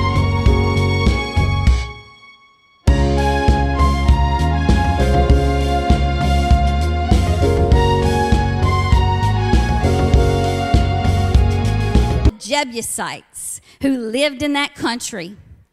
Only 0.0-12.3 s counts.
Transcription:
Already playing: F#1 G#3 A#3 C#4 F#4 G#4 A#4 A#5 C6
0.14 F#1 C#6, closed hi-hat, floor tom
0.46 F#1 A#3 C#4 F#4 G#4, kick, closed hi-hat
0.76 F#1, closed hi-hat
1.06 G#4 G#5, kick, snare, closed hi-hat
1.37 F#1, closed hi-hat, floor tom
1.67 kick, crash
2.87 C#2 C#3 G#3 C#4 F4 G#4 C#5 F5 A#5, kick, crash
3.16 G#5, hi-hat pedal, open hi-hat
3.48 C#2, kick, snare, hi-hat pedal, open hi-hat
3.79 C#2 C6, floor tom, hi-hat pedal, open hi-hat
4.08 C#2 A#5, kick, hi-hat pedal, open hi-hat
4.39 D#2, hi-hat pedal, open hi-hat
4.55 G#5
4.69 F2, kick, snare, hi-hat pedal, open hi-hat
4.84 floor tom
4.98 C2 G#3 C#4 F4 G#4 C5 F5, hi-hat pedal, open hi-hat
5.14 floor tom
5.29 C#2 C#3 G#3 A#3 C#4 F4 G#4 C5, kick, hi-hat pedal, open hi-hat
5.60 hi-hat pedal, open hi-hat
5.90 C#2, kick, snare, hi-hat pedal, open hi-hat
6.20 C#2, floor tom, hi-hat pedal, open hi-hat
6.36 open hi-hat
6.51 C#2, kick, hi-hat pedal, open hi-hat
6.66 hi-hat pedal
6.80 D#2, hi-hat pedal, open hi-hat
7.06 F#5
7.11 F2, kick, snare, hi-hat pedal, open hi-hat
7.16 F5
7.25 D#5, floor tom
7.34 F5
7.41 F1 G#3 C#4 F4 G#4 A#4, hi-hat pedal, open hi-hat
7.57 floor tom
7.70 F#1 G#3 A#3 C#4 F#4 G#4 A#4 F#5 A#5, kick, hi-hat pedal, open hi-hat
8.02 G#5, floor tom, hi-hat pedal, open hi-hat
8.32 F#1, kick, snare, hi-hat pedal, open hi-hat
8.62 F#1 C6, floor tom, hi-hat pedal, open hi-hat
8.92 F#1 A#5, kick, hi-hat pedal, open hi-hat
9.22 G#1, hi-hat pedal, open hi-hat
9.38 G#5
9.53 A#1, kick, snare, hi-hat pedal, open hi-hat
9.69 floor tom
9.82 F1 A#3 C#4 F#4 G#4 A#4 F5, hi-hat pedal, open hi-hat
9.99 floor tom
10.13 F#1 A#3 C#4 F#4 G#4 A#4, kick, hi-hat pedal, open hi-hat
10.44 hi-hat pedal, open hi-hat
10.74 F#1, kick, snare, hi-hat pedal, open hi-hat
11.04 F#1, floor tom, hi-hat pedal, open hi-hat
11.20 open hi-hat
11.34 F#1 G#4 G#5, kick, hi-hat pedal, open hi-hat
11.50 hi-hat pedal
11.64 G#1, hi-hat pedal, open hi-hat
11.80 open hi-hat
11.95 A#1, kick, snare, hi-hat pedal, open hi-hat
12.10 floor tom, hi-hat pedal
12.25 G#1 G#3 C4 D#4 D#5, kick, crash

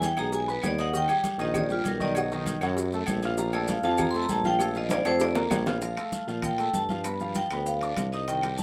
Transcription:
Already playing: E2 E3 E4 E5
0.02 G5, cowbell, high conga, low agogo, short guiro, maracas
0.17 B1 G#3 G#4 G#5 A#5, cowbell, high conga, low agogo, short guiro, claves, maracas
0.32 G#5, cowbell, high conga, long guiro, maracas
0.47 B3 B4 B5, high conga, maracas
0.62 D#2, cowbell, high conga, low timbale, low agogo, short guiro, claves, maracas
0.66 D5
0.78 D#4 D#5 F#5 D#6, high conga, low agogo, short guiro, maracas
0.93 D#3 D#4 D#5 G5, cowbell, high conga, long guiro, maracas
1.08 G3 G4 G5, high conga, low agogo, claves, maracas
1.23 cowbell, high conga, low agogo, short guiro, maracas
1.38 A#1 D#3 D#4 D#5, cowbell, high conga, low agogo, short guiro, maracas
1.54 D5, cowbell, high conga, low conga, low agogo, long guiro, claves, maracas
1.70 G3 F4 G4 G5, high conga, maracas
1.84 B1 A#4, cowbell, high conga, low agogo, short guiro, maracas
2.00 D#3 D#4 D5 D#5, high conga, short guiro, maracas
2.15 F#3 F#4 D#5 F#5, cowbell, high conga, low agogo, claves, maracas
2.32 D#3 D#4 D#5, high conga, maracas
2.46 cowbell, high conga, low agogo, short guiro, maracas
2.61 F#2 F#3 F#4 F#5, cowbell, low agogo, short guiro, claves, maracas
2.77 cowbell, high conga, long guiro, maracas
2.92 A3 A4 A5, high conga, maracas
3.06 A#1, cowbell, high conga, low agogo, short guiro, claves, maracas
3.22 F4 F5 F6, low agogo, short guiro, maracas
3.38 F3 F4 F5 A#5, cowbell, high conga, long guiro, maracas
3.53 A3 A4 D5 A5, high conga, low agogo, claves, maracas
3.68 F5, cowbell, high conga, low agogo, short guiro, maracas
3.83 F2 F3 F4 F5 A5, cowbell, high conga, low agogo, short guiro, maracas
3.98 A#5, cowbell, high conga, low conga, low agogo, long guiro, claves, maracas
4.11 A3 C6, high conga, maracas
4.15 A4 A5
4.22 A#5
4.29 A#1 A5, cowbell, high conga, low agogo, short guiro, maracas
4.44 F3 F4 F5 G5, high conga, short guiro, maracas
4.59 A3 A4 F5 A5, cowbell, low agogo, long guiro, claves, maracas
4.75 F3 F4 D#5 F5, high conga, maracas
4.89 D5, cowbell, high conga, high timbale, low agogo, short guiro, maracas
5.04 F2 A3 A4 C5 A5, cowbell, high bongo, high conga, high timbale, low agogo, short guiro, claves, maracas
5.20 D5, cowbell, high conga, high timbale, long guiro, maracas
5.35 A#3 A#4 A#5, low bongo, high conga, low timbale, maracas
5.50 A#1, cowbell, low bongo, high conga, low timbale, low agogo, short guiro, claves, maracas
5.66 F4 F5 F6, low bongo, low timbale, low agogo, short guiro, maracas
5.82 F3 F4 F5, high bongo, high conga, high timbale, long guiro, maracas
5.96 A3 A4 A5, high bongo, high conga, high timbale, claves, maracas
6.12 high bongo, high conga, short guiro, maracas
6.27 A#2 F3 F4 F5, high conga, short guiro, maracas
6.42 G5, high bongo, high conga, low conga, high timbale, long guiro, claves, maracas
6.58 A3 A4 A5, high bongo, high conga, high timbale, maracas
6.73 G2 A5, high bongo, low bongo, high conga, short guiro, maracas
6.89 F3 F4 F5, high bongo, high conga, short guiro, maracas
7.04 B3 B4 B5, high bongo, high conga, high timbale, long guiro, claves, maracas
7.20 F3 F4 F5, high bongo, high conga, maracas
7.35 G5, high bongo, high conga, high timbale, short guiro, maracas
7.50 D2 B3 B4 B5, high conga, high timbale, short guiro, claves, maracas
7.66 F5, high bongo, high conga, long guiro, maracas
7.81 D4 D5 D6, high bongo, high conga, high timbale, maracas
7.96 C2, high bongo, low bongo, high conga, high timbale, short guiro, claves, maracas
8.12 D#4 D#5 D#6, short guiro, maracas
8.28 D#3 D#4 D#5 G5, high bongo, high conga, high timbale, long guiro, maracas
8.42 G3 G4 G5, high bongo, high conga, high timbale, claves, maracas
8.58 A5, high bongo, high conga, short guiro, maracas

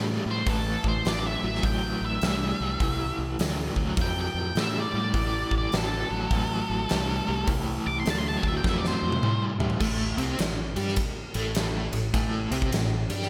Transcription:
Already playing: A2 G3
0.26 A2 G3
0.31 C5
0.47 A1 A2 E3 A4, kick, open hi-hat
0.84 A1, kick
0.88 C5
1.05 A1 A2 F#3 D5, snare, open hi-hat
1.26 E5
1.43 A1 A2 F#3
1.55 snare
1.63 A1 A2 F#3 G5, kick, open hi-hat
2.01 A1
2.05 E5
2.21 C2 A2 G3, snare, open hi-hat
2.60 C2 A2 G3
2.80 C2 A2 E3, kick, open hi-hat
3.18 C2
3.39 D2 A2 F#3, snare, open hi-hat
3.76 D2 A2 F#3, kick
3.97 F2 A2 F#3, kick, open hi-hat
4.01 G5
4.21 G5
4.34 F2
4.55 A2 G3, snare, open hi-hat
4.60 E5
4.80 D5
4.93 A2 G3
5.14 A1 A2 E3, kick, open hi-hat
5.51 A1, kick
5.58 D5
5.72 A1 A2 F#3, snare, open hi-hat
5.77 A4
6.10 A1 A2 F#3
6.31 A1 A2 F#3, kick, open hi-hat
6.70 A1
6.89 C2 A2 G3, snare, open hi-hat
7.27 C2 A2 G3
7.47 C2 A2 E3, kick, open hi-hat
7.86 C2 D6
8.00 C6
8.06 D2 A2 F#3, snare, open hi-hat
8.10 A5
8.18 C6
8.28 A5
8.37 G5
8.42 D2 A2 F#3, kick
8.48 E5
8.57 G5
8.63 F2 A2 F#3, kick, snare
8.69 E5
8.78 D5
8.85 C5, snare
9.02 F2
9.12 high tom
9.22 A2 G3, mid tom
9.59 A2 G3, floor tom
9.70 floor tom
9.80 A1 A2 A3, kick, crash
10.18 C2 C3 C4, ride
10.38 A1 A2, snare, ride
10.76 G2 G3 G4, ride
10.88 snare
10.96 kick, ride
11.34 A1 A2 A3, ride
11.55 snare, ride
11.93 A1 A2, ride
12.13 A1 A2 A3, kick, ride
12.51 C2 C3 C4, ride
12.62 kick
12.72 A1 A2, snare, ride
13.10 G2 G3 G4, ride
13.22 snare

